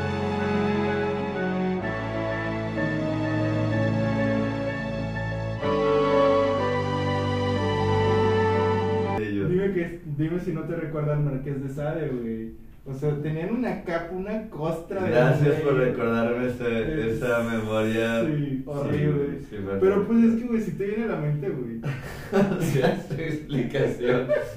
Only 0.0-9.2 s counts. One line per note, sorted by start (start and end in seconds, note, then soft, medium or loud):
0.00 1.77 F#1 medium
0.00 0.42 C#3 medium
0.00 1.34 G#3 medium
0.00 1.83 A3 medium
0.00 1.19 C#4 medium
0.00 1.34 E4 loud
0.00 1.34 G#4 loud
0.00 0.23 C#5 medium
0.00 1.77 C#5 medium
0.00 1.77 F#5 medium
0.00 1.36 G#5 loud
0.00 1.77 A5 medium
0.23 0.74 C#5 medium
0.38 0.56 C#5 medium
0.38 0.54 F#5 medium
0.54 1.05 F#3 medium
0.87 1.37 C#5 medium
0.87 1.03 C#5 medium
0.87 1.03 F#5 medium
1.19 1.69 C#4 medium
1.34 1.81 F#3 loud
1.34 1.81 D#4 medium
1.34 1.81 F#4 loud
1.34 1.50 C#5 medium
1.34 1.81 F#5 medium
1.34 1.51 F#5 medium
1.51 1.82 C#5 medium
1.80 5.59 A1 loud
1.80 3.67 A2 medium
1.80 2.74 E3 medium
1.80 2.75 C#4 medium
1.80 2.75 E4 loud
1.80 5.59 C#5 medium
1.80 1.98 C#5 medium
1.80 5.59 E5 medium
1.80 2.77 E5 medium
1.80 5.59 A5 medium
1.80 1.99 A5 medium
2.14 2.63 C#5 medium
2.28 2.44 C#5 medium
2.28 2.46 A5 medium
2.45 2.95 A3 medium
2.74 3.71 D#3 medium
2.74 3.69 B3 medium
2.74 3.68 D#4 medium
2.74 2.93 C#5 medium
2.74 3.27 C#5 medium
2.74 3.73 D#5 medium
2.74 2.93 A5 medium
3.09 3.59 C#4 medium
3.24 3.40 C#5 medium
3.24 3.40 A5 medium
3.41 3.90 C#5 medium
3.70 5.14 C#3 medium
3.70 4.22 E3 medium
3.70 5.14 A3 loud
3.70 5.14 C#4 loud
3.70 3.87 C#5 medium
3.70 5.15 C#5 loud
3.70 3.87 A5 medium
4.04 4.54 C#5 medium
4.18 4.35 C#5 medium
4.18 4.34 A5 medium
4.35 4.86 A3 medium
4.66 4.82 C#5 medium
4.66 5.18 C#5 medium
4.66 4.83 A5 medium
4.98 5.50 C#4 medium
5.15 5.31 C#5 medium
5.15 5.31 A5 medium
5.31 5.63 C#5 medium
5.62 9.18 G1 loud
5.62 7.53 G2 medium
5.62 6.55 C#4 loud
5.62 6.55 A4 loud
5.62 6.55 C#5 loud
5.62 5.78 D5 medium
5.62 9.18 D5 medium
5.62 9.18 G5 medium
5.62 9.18 B5 medium
5.62 5.79 B5 medium
5.62 6.61 C#6 loud
5.96 6.47 B4 medium
6.10 6.28 D5 medium
6.10 6.26 B5 medium
6.27 6.78 B3 medium
6.58 7.54 B3 medium
6.58 7.54 G4 medium
6.58 7.11 B4 medium
6.58 7.56 B4 loud
6.58 6.75 D5 medium
6.58 6.74 B5 medium
6.58 7.58 B5 medium
6.91 7.43 D4 medium
7.06 7.22 D5 medium
7.06 7.22 B5 medium
7.24 7.76 B4 medium
7.55 8.09 D3 medium
7.55 9.05 F#3 loud
7.55 9.06 A3 loud
7.55 9.06 A4 loud
7.55 7.72 D5 medium
7.55 9.07 A5 loud
7.55 7.71 B5 medium
7.88 8.42 B4 medium
8.04 8.21 D5 medium
8.04 8.20 B5 medium
8.22 8.76 B3 medium
8.54 9.09 B4 medium
8.54 8.70 D5 medium
8.54 8.70 B5 medium
8.88 9.18 D4 medium
9.04 9.18 G3 medium
9.04 9.18 E4 medium
9.04 9.18 G4 loud
9.04 9.18 D5 medium
9.04 9.18 G5 medium
9.04 9.18 B5 medium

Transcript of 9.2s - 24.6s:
ellos. Dime, que, dime si no te recuerda al Marqués de Sade, güey. O sea, tenían una capa, una costra de. Gracias por recordarme ese- esa memoria. Sí, horrible. Sí, Pero pues es que, güey, si te viene a la mente, güey. O sea, su explicación